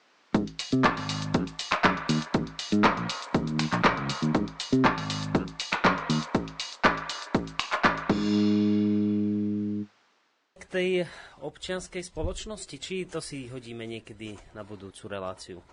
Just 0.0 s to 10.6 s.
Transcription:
0.34 G#2, kick, closed hi-hat, shaker
0.47 closed hi-hat
0.59 open hi-hat, shaker
0.72 C3, closed hi-hat, shaker
0.84 kick, clap, closed hi-hat, shaker
0.97 G#1, open hi-hat
1.09 open hi-hat, shaker
1.22 closed hi-hat, shaker
1.34 F#2, kick, closed hi-hat, shaker
1.47 closed hi-hat, shaker
1.59 open hi-hat, shaker
1.72 finger snap, muted fingered electric bass stroke, clap, closed hi-hat, shaker
1.84 F#2, kick, clap, closed hi-hat, shaker
1.97 closed hi-hat
2.09 D#2, open hi-hat, shaker
2.22 closed hi-hat, shaker
2.34 D#2, kick, closed hi-hat, shaker
2.47 closed hi-hat
2.59 open hi-hat, shaker
2.72 G#2, closed hi-hat, shaker
2.84 kick, clap, closed hi-hat, shaker
2.97 A#1, closed hi-hat
3.10 open hi-hat, shaker
3.22 closed hi-hat, shaker
3.34 D#2, kick, closed hi-hat, shaker
3.47 closed hi-hat, shaker
3.59 finger snap, open hi-hat, shaker
3.72 A#1, clap, closed hi-hat, shaker
3.85 A#1, kick, clap, closed hi-hat, shaker
3.97 C#2, closed hi-hat
4.09 muted fingered electric bass stroke, open hi-hat, shaker
4.22 D#2, closed hi-hat, shaker
4.34 G#2, kick, closed hi-hat, shaker
4.48 closed hi-hat
4.60 open hi-hat, shaker
4.72 C3, closed hi-hat, shaker
4.85 kick, clap, closed hi-hat, shaker
4.97 G#1, open hi-hat
5.10 open hi-hat, shaker
5.23 closed hi-hat, shaker
5.35 F#2, kick, closed hi-hat, shaker
5.48 closed hi-hat, shaker
5.60 open hi-hat, shaker
5.72 finger snap, muted fingered electric bass stroke, clap, closed hi-hat, shaker
5.85 F#2, kick, clap, closed hi-hat, shaker
5.98 closed hi-hat
6.09 D#2, open hi-hat, shaker
6.23 closed hi-hat, shaker
6.35 kick, closed hi-hat, shaker
6.48 closed hi-hat
6.60 open hi-hat, shaker
6.72 closed hi-hat, shaker
6.85 kick, clap, closed hi-hat, shaker
6.97 closed hi-hat
7.09 open hi-hat, shaker
7.22 closed hi-hat, shaker
7.35 kick, closed hi-hat, shaker
7.47 closed hi-hat, shaker
7.59 finger snap, open hi-hat, shaker
7.72 clap, closed hi-hat, shaker
7.84 kick, clap, closed hi-hat, shaker
7.97 closed hi-hat
8.09 G#2, kick, crash

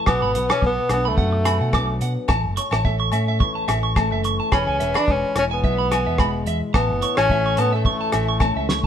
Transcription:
0.06 B1 B2 B3 F#4 D6, kick, cross-stick, low agogo
0.22 G#1 B5
0.35 B1 B4 F#5, closed hi-hat
0.50 C#4 D6, cross-stick, low agogo
0.62 B1 B3, kick
0.89 B1 B3 D4, cross-stick, closed hi-hat, low agogo
1.05 A3 B5
1.18 F#2 F#3 F#4 F#5, kick
1.32 muted clean electric guitar stroke
1.45 B5, cross-stick, closed hi-hat, low agogo
1.61 B2 F#5
1.73 B1 B3 D4 D6, kick, cross-stick, low agogo
2.01 B2 F#5, closed hi-hat
2.28 A1 A2 A5, muted nylon-string guitar stroke, kick, cross-stick, low agogo
2.44 F#1
2.57 C#5 C#6, closed hi-hat
2.71 A1 A5, cross-stick, low agogo
2.85 A3 E5, kick
3.00 C#6
3.12 A2 C#4 E5, closed hi-hat, low agogo
3.28 E5
3.40 E3 C#6, muted nylon-string guitar stroke, kick
3.55 A5
3.68 A1 E5, cross-stick, closed hi-hat, low agogo
3.83 C#6
3.96 A3 C#4 A5, kick, cross-stick, low agogo
4.12 F#1 E5
4.24 C#6, closed hi-hat
4.40 A5
4.52 E1 E3 C#4 G#4 B5, kick, cross-stick, low agogo
4.67 C#2 G#5
4.80 E1 B4 E5, closed hi-hat
4.94 D4 B5, cross-stick, low agogo
5.07 E1 G#3, kick
5.11 C#4
5.36 E1 C#4 E4, cross-stick, closed hi-hat, low agogo
5.51 B3 G#5
5.63 B1 B2 E5, muted nylon-string guitar stroke, kick
5.78 B5
5.92 G#5, cross-stick, closed hi-hat, low agogo
6.07 E2 E5
6.18 E1 G#3 E4 B5, kick, cross-stick, low agogo
6.46 E2 E5, closed hi-hat
6.74 A1 A2 B3 E4 A5, kick, cross-stick, low agogo
6.90 F#1
7.02 C#5 C#6, closed hi-hat
7.17 A1 C#4 A5, cross-stick, low agogo
7.30 A3 E5, kick
7.46 C#6
7.57 A2 B3 C#4 A5, closed hi-hat, low agogo
7.73 A3 E5
7.85 E3 E4 C#6, kick
8.01 A5
8.12 A1 E5, cross-stick, closed hi-hat, low agogo
8.28 C#6
8.40 A3 C#4 A5, kick, cross-stick, low agogo
8.56 C#2 E5
8.69 C#6, snare

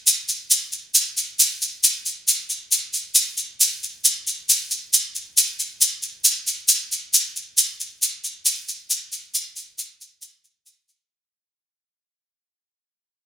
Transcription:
0.07 shaker
0.29 shaker
0.51 shaker
0.72 shaker
0.95 shaker
1.17 shaker
1.39 shaker
1.62 shaker
1.84 shaker
2.06 shaker
2.28 shaker
2.50 shaker
2.72 shaker
2.93 shaker
3.15 shaker
3.37 shaker
3.61 shaker
3.83 shaker
4.05 shaker
4.27 shaker
4.49 shaker
4.71 shaker
4.93 shaker
5.15 shaker
5.37 shaker
5.59 shaker
5.81 shaker
6.03 shaker
6.25 shaker
6.47 shaker
6.68 shaker
6.92 shaker
7.14 shaker
7.36 shaker
7.58 shaker
7.80 shaker
8.02 shaker
8.24 shaker
8.46 shaker
8.68 shaker
8.90 shaker
9.12 shaker
9.35 shaker
9.56 shaker
9.79 shaker
10.01 shaker
10.22 shaker
10.44 shaker
10.66 shaker
10.89 shaker

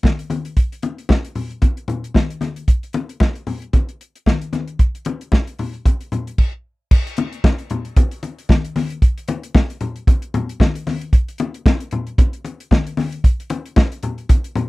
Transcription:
0.03 kick, snare, high conga
0.19 closed hi-hat
0.30 closed hi-hat, high conga
0.45 closed hi-hat
0.57 kick, closed hi-hat
0.72 closed hi-hat
0.82 closed hi-hat, muted conga
0.98 closed hi-hat
1.09 kick, snare, high conga
1.25 closed hi-hat
1.35 open hi-hat, low conga
1.51 closed hi-hat
1.62 kick, closed hi-hat, muted conga
1.77 closed hi-hat
1.88 closed hi-hat, muted conga, low conga
2.04 closed hi-hat
2.14 kick, snare, high conga
2.30 closed hi-hat
2.41 snare, closed hi-hat, high conga
2.56 closed hi-hat
2.68 kick, closed hi-hat
2.83 closed hi-hat
2.93 closed hi-hat, muted conga
3.09 closed hi-hat
3.20 kick, snare, high conga
3.35 closed hi-hat
3.47 open hi-hat, low conga
3.62 closed hi-hat
3.73 kick, closed hi-hat, muted conga
3.89 closed hi-hat
4.01 closed hi-hat
4.16 closed hi-hat
4.26 kick, snare, high conga
4.42 closed hi-hat
4.53 snare, closed hi-hat, high conga
4.68 closed hi-hat
4.79 kick, closed hi-hat
4.95 closed hi-hat
5.05 closed hi-hat, muted conga
5.21 closed hi-hat
5.32 kick, snare, high conga
5.47 closed hi-hat
5.59 open hi-hat, low conga
5.74 closed hi-hat
5.86 kick, closed hi-hat, muted conga
6.01 closed hi-hat
6.12 closed hi-hat, low conga
6.27 closed hi-hat
6.38 kick, crash
6.91 kick, crash
7.07 closed hi-hat
7.17 closed hi-hat, muted conga
7.33 closed hi-hat
7.44 kick, snare, high conga
7.59 closed hi-hat
7.70 closed hi-hat, low conga
7.85 closed hi-hat
7.96 kick, closed hi-hat, muted conga
8.11 closed hi-hat
8.23 closed hi-hat, muted conga
8.39 closed hi-hat
8.49 kick, snare, high conga
8.65 closed hi-hat
8.76 snare, open hi-hat, high conga
8.90 closed hi-hat
9.02 kick, closed hi-hat
9.18 closed hi-hat
9.28 closed hi-hat, muted conga
9.43 closed hi-hat
9.55 kick, snare, high conga
9.70 closed hi-hat
9.81 closed hi-hat, low conga
9.96 closed hi-hat
10.07 kick, closed hi-hat, muted conga
10.22 closed hi-hat
10.34 closed hi-hat, muted conga, low conga
10.49 closed hi-hat
10.60 kick, snare, high conga
10.75 closed hi-hat
10.87 snare, open hi-hat, high conga
11.01 closed hi-hat
11.13 kick, closed hi-hat
11.28 closed hi-hat
11.38 closed hi-hat, muted conga
11.54 closed hi-hat
11.66 kick, snare, high conga
11.80 closed hi-hat
11.91 closed hi-hat, low conga
12.07 closed hi-hat
12.18 kick, closed hi-hat, muted conga
12.33 closed hi-hat
12.45 closed hi-hat, muted conga
12.60 closed hi-hat
12.71 kick, snare, high conga
12.87 closed hi-hat
12.97 snare, open hi-hat, high conga
13.12 closed hi-hat
13.24 kick, closed hi-hat
13.40 closed hi-hat
13.50 closed hi-hat, muted conga
13.66 closed hi-hat
13.76 kick, snare, high conga
13.92 closed hi-hat
14.03 closed hi-hat, low conga
14.18 closed hi-hat
14.29 kick, closed hi-hat, muted conga
14.44 closed hi-hat
14.55 closed hi-hat, muted conga, low conga

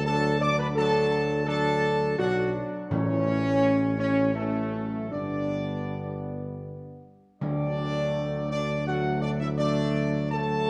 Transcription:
Already playing: D2
0.06 F#3 D4 A4 A5
0.41 D5 D6
0.59 B4 B5
0.76 F#3 D4 A4 A5
1.46 F#3 D4 A4 A5
2.18 B1 F#3 D4 F#4 F#5
2.89 A1 A2 E3 C#4 C#5
3.99 C#4 C#5
4.35 E3 A3 C#4 A4
4.74 F#3
5.12 G1 G3 B3 D4 D5
7.41 D2 D3 F#3 A3 D4 D5
8.50 D4 D5
8.87 F#3 A3 F#4 F#5
9.21 D4 D5
9.40 E4 E5
9.58 F#3 A3 D4 D5
10.31 F#3 A3 A4 A5

